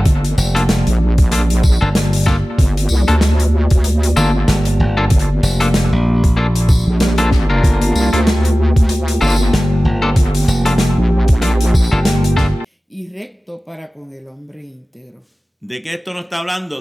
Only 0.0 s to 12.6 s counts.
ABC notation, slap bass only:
X:1
M:4/4
L:1/16
Q:"Swing 16ths" 1/4=95
K:Gm
V:1 name="Slap bass" clef=bass
z2 F,,,3 z6 G,,,4 z | z12 G,,,2 G,,,2 | z2 F,,,3 B,,,6 z4 z | z12 G,,,2 G,,,2 |
z2 F,,,3 z6 G,,,4 z |]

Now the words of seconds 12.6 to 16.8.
y recto para con el hombre íntegro. ¿De qué esto nos está hablando?